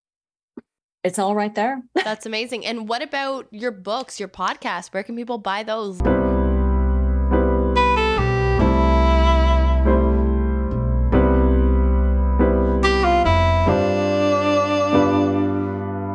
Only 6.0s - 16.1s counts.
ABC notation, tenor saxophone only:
X:1
M:6/8
L:1/16
Q:3/8=47
K:C
V:1 name="Tenor saxophone"
z8 B A G2 | E8 z4 | z8 G F E2 | D8- D2 z2 |]